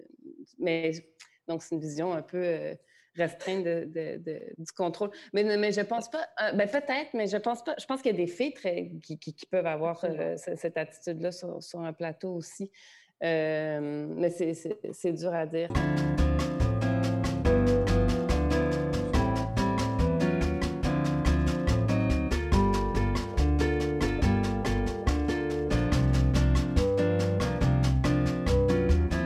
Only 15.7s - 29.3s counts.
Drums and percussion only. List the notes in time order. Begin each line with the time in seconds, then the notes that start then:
15.75 kick, cross-stick, snare
15.96 snare
16.17 snare
16.39 kick, cross-stick, snare
16.60 kick, snare
16.81 snare
17.03 snare
17.24 kick, cross-stick, snare
17.45 kick, snare
17.66 snare
17.87 cross-stick, snare
18.08 kick, snare
18.29 kick, cross-stick, snare
18.50 snare
18.71 snare
18.93 kick, snare
19.13 kick, cross-stick, snare
19.35 snare
19.57 snare
19.78 kick, cross-stick, snare
19.99 kick, snare
20.20 snare
20.41 snare
20.62 kick, cross-stick, snare
20.83 kick, snare
21.04 snare
21.25 cross-stick, snare
21.46 kick, snare
21.67 kick, cross-stick, snare
21.88 snare
22.10 snare
22.31 kick, snare
22.52 kick, cross-stick, snare
22.73 snare
22.95 snare
23.15 kick, cross-stick, snare
23.37 kick, snare
23.59 snare
23.80 snare
24.01 kick, cross-stick, snare
24.22 kick, snare
24.43 snare
24.65 cross-stick, snare
24.86 kick, snare
25.07 kick, cross-stick, snare
25.28 snare
25.50 snare
25.70 kick, snare
25.92 kick, cross-stick, snare
26.13 snare
26.34 snare
26.55 kick, cross-stick, snare
26.76 kick, snare
26.97 snare
27.19 snare
27.40 kick, cross-stick, snare
27.61 kick, snare
27.83 snare
28.04 cross-stick, snare
28.25 kick, snare
28.46 kick, cross-stick, snare
28.68 snare
28.89 snare
29.10 kick, snare